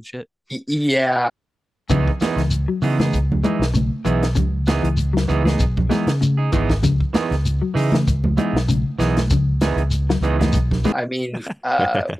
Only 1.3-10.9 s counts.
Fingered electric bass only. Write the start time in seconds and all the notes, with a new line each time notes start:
1.91 C#2
2.21 muted fingered electric bass stroke
2.36 C#2
2.82 C#3
3.14 C#2
3.59 B1
4.05 B1
4.37 C#2
4.84 C#2
5.30 C#2
5.61 B1
6.07 C#3
6.52 G#1
6.84 C#2
7.15 muted fingered electric bass stroke
7.31 C#2
7.75 C#3
8.08 C#2
8.53 B1
8.99 B1
9.30 C#2
9.76 C#2
10.21 C#2
10.54 B1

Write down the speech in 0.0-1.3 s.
shit. Yeah,